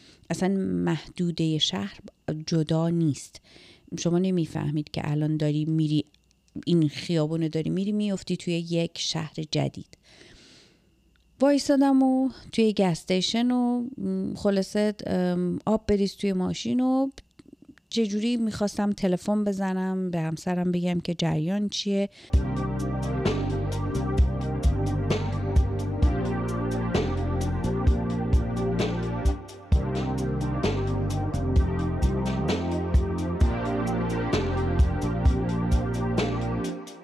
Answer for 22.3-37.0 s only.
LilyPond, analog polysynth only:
\new Staff \with { instrumentName = "Analog polysynth" } { \time 4/4 \key bes \major \tempo 4 = 65 <ees bes c' d' g'>8. <ees bes c' d' g'>2.~ <ees bes c' d' g'>16 | <f bes c' d' g'>8. <f bes c' d' g'>2~ <f bes c' d' g'>8. r8 | <ees bes c' d' g'>8. <ees bes c' d' g'>4~ <ees bes c' d' g'>16 <f a c' ees' g'>4. r8 | <f bes c' d' g'>8. <f bes c' d' g'>2~ <f bes c' d' g'>8. r8 | }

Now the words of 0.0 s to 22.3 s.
اصلا محدوده شهر جدا نیست. شما نمی‌فهمید که الان داری میری این خیابونو داری میری میفتی توی یک شهر جدید. وایستادم و توی گستیشن و خلاصه آب بریز توی ماشین و چجوری می‌خواستم تلفن بزنم به همسرم بگم که جریان چیه.